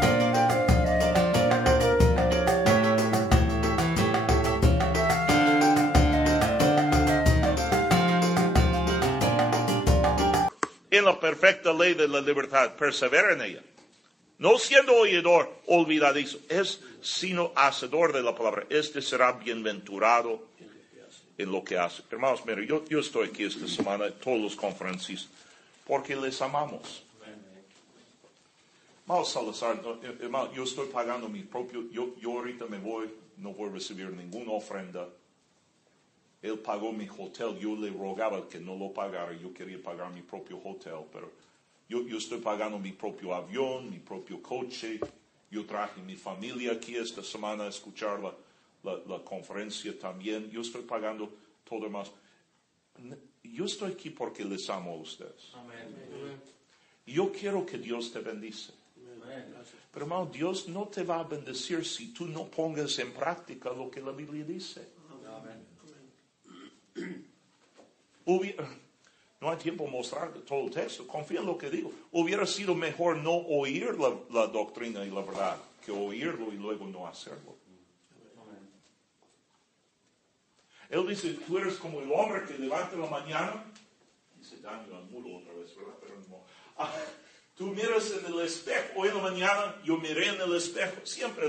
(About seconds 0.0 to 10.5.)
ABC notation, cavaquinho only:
X:1
M:4/4
L:1/16
Q:1/4=92
K:Bb
V:1 name="Cavaquinho"
[Bdfa] [Bdfa] [Bdfa]3 [dfa] [Bdfa] [dfa] [Bdfa]2 [Bdfa] [Bdfa] z [dfa] [Bdfa] [dfa] | [GA^c=e] [GAce] [GAce]3 [Ace] [GAce] [Ace] [GAce]2 [GAce] [GAce] z [Ace] [GAce] [Ace] | [DAcf] [DAcf] [DAcf]3 [Acf] [DAcf] [Acf] [DAcf]2 [DAcf] [DAcf] z [Acf] [DAcf] [Acf] | [E_Acf] [EAcf] [EAcf]3 [Acf] [EAcf] [Acf] [DBd_a]2 [DBda] [DBda] z [Bda] [DBda] [Bda] |]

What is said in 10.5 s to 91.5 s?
en la perfecta ley de la libertad, persevera en ella. No siendo oidor olvidadizo, es sino hacedor de la palabra. Este será bienaventurado en lo que hace. Hermanos, mire, yo, yo estoy aquí esta semana, todos los conferencistas, porque les amamos. Hermano Salazar, no, eh, hermano, yo estoy pagando mi propio, yo, yo ahorita me voy, no voy a recibir ninguna ofrenda. Él pagó mi hotel, yo le rogaba que no lo pagara, yo quería pagar mi propio hotel, pero yo, yo estoy pagando mi propio avión, mi propio coche, yo traje mi familia aquí esta semana a escuchar la, la, la conferencia también, yo estoy pagando todo más. Yo estoy aquí porque les amo a ustedes. Amén. Yo quiero que Dios te bendice. Pero hermano, Dios no te va a bendecir si tú no pongas en práctica lo que la Biblia dice. Amén. Hubiera- no hay tiempo de mostrar todo el texto. Confía en lo que digo. Hubiera sido mejor no oír la, la doctrina y la verdad que oírlo y luego no hacerlo. Amén. Él dice, tú eres como el hombre que levanta la mañana, dice daño al muro otra vez, ¿verdad? Pero no. Ah, tú miras en el espejo, hoy en la mañana yo miré en el espejo, siempre